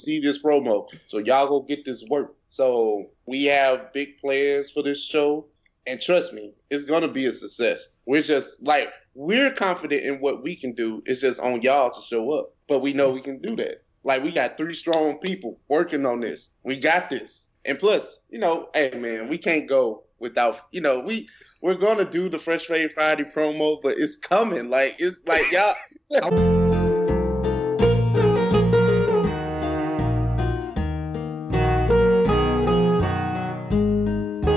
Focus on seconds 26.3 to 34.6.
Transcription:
Already playing: cello F3, twelve-string acoustic guitar A4
26.37 upright bass F1, nylon-string guitar F3
26.72 nylon-string guitar D#4 F4 A4
27.08 upright bass C2, nylon-string guitar C3
27.43 nylon-string guitar D#4 F4 A4
27.79 upright bass A#1, cello F3, nylon-string guitar A#3, twelve-string acoustic guitar A#4
28.14 cello F3, nylon-string guitar D#4 G#4 A#4, twelve-string acoustic guitar G#4
28.35 cello F#3, twelve-string acoustic guitar A#4
28.51 upright bass A#1, cello F3, nylon-string guitar A#3, twelve-string acoustic guitar G#4
28.72 cello F#3, twelve-string acoustic guitar A#4
28.87 nylon-string guitar G#4 A#4 D5
29.08 cello F3, twelve-string acoustic guitar G#4
29.23 upright bass D#2, nylon-string guitar D#3, cello D#3, twelve-string acoustic guitar F#4
29.61 nylon-string guitar D#4 F#4 F5
29.99 upright bass A#1, nylon-string guitar A#3
30.38 nylon-string guitar D#4 F4 F#4
30.76 upright bass D#2, nylon-string guitar D#3
31.14 nylon-string guitar A#3
31.50 upright bass A#1, cello D#3, nylon-string guitar D#3, twelve-string acoustic guitar F#4
31.88 cello F#3, nylon-string guitar A#3, twelve-string acoustic guitar A#4
32.25 upright bass B1, nylon-string guitar B2, cello D#3
32.29 twelve-string acoustic guitar G#4
32.62 nylon-string guitar D#3, cello F3
32.67 twelve-string acoustic guitar G#4
32.99 upright bass F#2, cello D#3, nylon-string guitar D#4
33.03 twelve-string acoustic guitar F#4
33.35 nylon-string guitar F#3
33.70 upright bass G#1, nylon-string guitar G#3
34.06 nylon-string guitar D#4
34.42 upright bass D#2, cello D#3, nylon-string guitar F#4
34.47 twelve-string acoustic guitar G#4

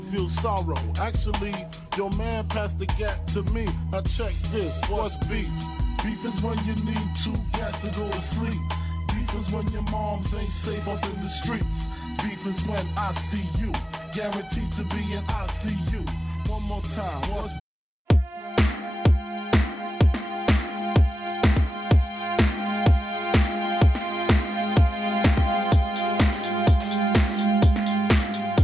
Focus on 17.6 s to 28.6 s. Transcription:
18.10 ambient pad G#3, string section F4, kick
18.33 string section G#3
18.44 string section G5
18.58 kick, snare
19.05 kick
19.53 kick, snare
20.01 kick
20.14 snare
20.48 kick, snare
20.96 kick
21.43 kick, snare
21.57 kick
21.91 ambient pad C5, kick
22.39 kick, snare
22.86 kick
23.34 kick, snare
23.82 kick
23.95 snare
24.29 kick, snare
24.77 kick
25.24 kick, snare
25.37 kick
25.72 kick, tambourine
25.96 tambourine
26.20 kick, snare, tambourine
26.33 snare
26.43 tambourine
26.67 kick, tambourine
26.80 snare
26.91 tambourine
27.15 kick, snare, tambourine
27.28 snare
27.39 tambourine
27.62 kick, tambourine
27.76 snare
27.86 tambourine
28.10 kick, snare, open hi-hat
28.34 tambourine
28.58 kick, tambourine

